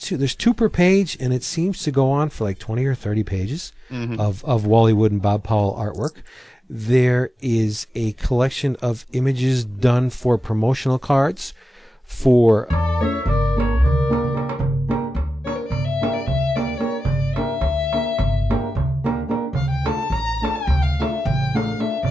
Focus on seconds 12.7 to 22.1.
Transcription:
12.70 E2 A4 D5, darbuka tek
13.00 A3 C#4 E4 A4 C#5 E5
13.16 darbuka tek
13.25 G1 A#4 D5, darbuka tek, darbuka dum
13.45 darbuka tek
13.56 A#3 D4 G4 A4 A#4 C#5
13.60 darbuka tek
13.73 darbuka tek
13.81 D2 A#4 D5
13.86 darbuka dum
14.00 darbuka tek
14.09 A#3 D4 G4 A#4, darbuka tek
14.24 darbuka dum
14.33 A#3 D4 G4 A#4
14.37 darbuka tek
14.49 darbuka tek
14.59 G1, darbuka dum
14.88 A#3 D4 G4 A#4, darbuka tek
15.04 darbuka tek
15.15 D2, darbuka tek
15.45 A#3 D4 G4 A#4 C#5, darbuka tek
15.56 A#4
15.60 darbuka tek
15.68 G1 D5, darbuka tek, darbuka dum
15.85 E5
16.01 A#3 D4 G4 A#4, darbuka tek
16.14 D5, darbuka tek
16.26 D2 E5, darbuka dum
16.43 darbuka tek
16.55 A#3 D4 G4 A#4 D5, darbuka tek
16.78 A#3 D4 G4 A#4 C#5, darbuka tek
17.02 G1 D5, darbuka dum
17.34 A#3 D4 G4 E5, darbuka tek
17.38 A#4
17.48 darbuka tek
17.61 D2, darbuka tek
17.92 A#3 D4 G4 A#4, darbuka tek
18.06 darbuka tek
18.19 G1, darbuka tek, darbuka dum
18.50 A#3 D4 G4 A#4, darbuka tek
18.64 darbuka tek
18.75 D2, darbuka dum
18.92 darbuka tek
19.04 A#3 D4 G4 A#4, darbuka tek
19.28 A#3 D4 G4 A#4, darbuka tek
19.53 D2 F5, darbuka dum
19.71 G5
19.84 A3 D4 F4 A4 A5, darbuka tek
19.99 darbuka tek
20.10 A1 A#5, darbuka tek
20.41 A3 D4 F4 A4 A5, darbuka tek
20.55 G5, darbuka tek
20.67 D2, darbuka tek, darbuka dum
20.82 F5
20.99 A3 D4 F4 A4 E5, darbuka tek
21.15 darbuka tek
21.25 A1 G5, darbuka dum
21.42 darbuka tek
21.54 A3 D4 F4 A4 F5, darbuka tek
21.79 A3 D4 F4 A4 E5, darbuka tek
22.03 G1 D5, darbuka dum

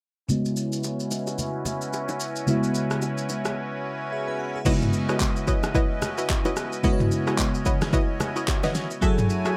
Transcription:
0.28 C#3 G#3 B3 C#4 E4 F#4 B4 C#5 D#5, low conga, shaker
0.45 shaker
0.57 shaker
0.73 shaker
0.84 high bongo, shaker
1.00 shaker
1.11 low bongo, shaker
1.27 high bongo, shaker
1.39 low conga, shaker
1.65 high bongo, low bongo, low conga, shaker
1.82 shaker
1.93 high bongo, shaker
2.09 low bongo, shaker
2.20 shaker
2.36 shaker
2.47 C#3 G#3 B3 E4 F#4 E5, low conga, shaker
2.64 shaker
2.75 shaker
2.91 cross-stick, shaker
3.02 high bongo, shaker
3.18 shaker
3.29 low bongo, shaker
3.45 cross-stick, high bongo, shaker
4.12 G#4 E5
4.28 B4 G#5
4.39 F#5
4.55 G#4 E5
4.65 C#3 G#3 B3 C#4 D#4 E4 F#4 B4 C#5 D#5, kick, crash, low conga, shaker
4.73 E4
4.82 mid tom, shaker
4.93 shaker
5.09 E4 F#4 B4 C#5 D#5, cross-stick, shaker
5.20 kick, clap, high bongo, shaker
5.36 shaker
5.47 E4 F#4 B4 C#5 D#5, kick, shaker
5.64 cross-stick, high bongo, low bongo, shaker
5.75 E4 F#4 B4 C#5 D#5, kick, low conga, shaker
6.02 cross-stick, high bongo, low bongo, low conga, shaker
6.18 E4 F#4 B4 C#5 D#5, shaker
6.30 kick, clap, high bongo, shaker
6.45 E4 F#4 B4 C#5 D#5, low bongo, shaker
6.57 cross-stick, shaker
6.73 shaker
6.83 C#3 G#3 B3 E4 F#4 B4 C#5 D#5, kick, low conga, shaker
6.93 C#5
7.00 mid tom, shaker
7.11 shaker
7.27 E4 F#4 B4 C#5 D#5, cross-stick, shaker
7.38 kick, clap, high bongo, shaker
7.55 shaker
7.66 E4 F#4 B4 C#5 D#5, kick, shaker
7.82 cross-stick, snare, high bongo, low bongo, shaker
7.93 E4 F#4 B4 C#5 D#5, kick, low conga, shaker
8.20 cross-stick, high bongo, low bongo, low conga, shaker
8.36 E4 F#4 B4 C#5 D#5, shaker
8.48 kick, clap, high bongo, shaker
8.63 E4 F#4 B4 C#5 D#5, snare, low bongo, shaker
8.75 snare, shaker
8.91 shaker
9.01 F#3 A3 E4 F#4 G#4 A4 E5 G#5, kick, low conga, shaker
9.18 mid tom, shaker
9.30 shaker
9.45 F#4 G#4 A4 E5, cross-stick, shaker

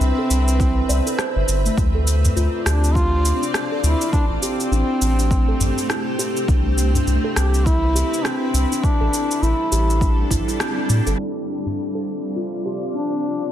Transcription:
Already playing: C4 B4 E5
0.00 C2, shaker
0.19 A4
0.30 C2, shaker
0.48 shaker
0.60 E4, kick, shaker
0.89 C2 D5, shaker
1.07 A4, shaker
1.19 C5, cross-stick, shaker
1.36 G1
1.48 G1, shaker
1.65 A3, shaker
1.77 D2 C4 F4 D5, kick, shaker
1.95 A4
2.07 shaker
2.25 udu, shaker
2.36 D2 F4, shaker
2.66 D2 D4 G4, cross-stick, shaker
2.84 shaker
2.95 D4 F4, kick, shaker
3.25 shaker
3.42 D4, shaker
3.54 cross-stick, shaker
3.72 A4
3.83 D2 E4, shaker
4.01 shaker
4.12 A3 C4 D4 E4 G4, kick, shaker
4.30 A1
4.42 C4 G4, shaker
4.60 shaker
4.71 A1 D4, shaker
5.01 A1, shaker
5.19 D4, shaker
5.31 kick, shaker
5.48 A4
5.60 A1, udu, shaker
5.78 shaker
5.89 E4, cross-stick, shaker
6.19 G4, shaker
6.37 shaker
6.48 C2 D4 E4 B4, kick, shaker
6.78 shaker
6.95 D4, udu, shaker
7.07 C2, shaker
7.24 A4
7.36 C2 G4, cross-stick, shaker
7.54 shaker
7.66 E4, kick, shaker
7.95 G4, shaker
8.14 shaker
8.25 C4 D4, cross-stick, shaker
8.54 C2, shaker
8.72 D4, shaker
8.84 G3 D4 A4, kick, shaker
9.01 A1 A4
9.14 shaker
9.31 shaker
9.42 A1 E4, shaker
9.72 A1 G4, shaker
9.90 shaker
10.01 D4, kick, shaker
10.30 A1 E4, kick, udu, shaker
10.48 E4, shaker
10.60 C4, cross-stick, shaker
10.78 D4
10.89 A2, shaker
11.07 G1 A4, shaker
11.19 C4 D4 F4 D5
11.66 D4, udu
11.95 A4
12.36 F4
12.66 G4
12.95 D4
13.42 D4

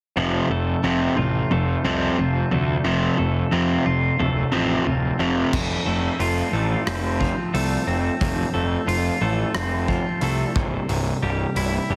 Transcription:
0.17 F1 F2 C3 F3
0.49 F1 F2 C3 A3
0.83 F1 F2 C3 F3 C4
1.17 A1 F2 C3 F4
1.51 F1 F2 C3 A3
1.84 C2 F2 C3 F3 C4
2.18 F1 F2 C3 F3
2.51 D2 F2 C3 A3
2.84 F1 F2 C3 F3
3.18 F1 F2 C3 A3
3.52 F2 C3 F3 C4
3.86 F1 F2 C3 F4
4.19 D1 F2 C3 A3
4.52 A1 F2 C3 F3 C4
4.86 D1 F2 C3 F3
5.19 F1 F2 C3 F3
5.53 F1 F2, kick, crash
5.86 F1 A3
6.19 F1 F4, open hi-hat
6.53 A1 A3
6.87 F1 C4, cross-stick, open hi-hat
7.20 F3, kick
7.54 C2 A3, open hi-hat
7.87 F1 C4
8.21 F1 F2, kick, open hi-hat
8.54 F1 A3
8.87 F1 F4, open hi-hat
9.21 A1 A3
9.54 F1 C4, cross-stick, open hi-hat
9.88 F3, kick
10.21 C2 A3, open hi-hat
10.55 C1 C2, kick
10.89 C1 C2, open hi-hat
11.22 C1 G3
11.56 C1 E4, open hi-hat
11.90 F1 G3

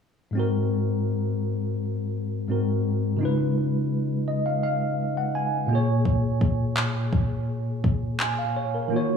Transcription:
0.31 G#2 G#3
0.35 C4 F#4
0.39 A#4
2.47 G#2 G#3 C4 F#4
2.52 A#4
3.17 C#3 G#3
3.21 D#4 F4
3.25 B4
4.28 D#5
4.46 F5
4.63 F5
5.17 F#5
5.35 G#5
5.67 A#2 A#3
5.71 F4 G#4
5.75 C#5
6.05 kick
6.41 kick
6.77 clap
7.13 kick
7.84 kick
8.20 G#5, clap
8.39 F5
8.57 C#5
8.75 A#4
8.88 D#3 A#3
8.92 F4 F#4
8.96 C#5

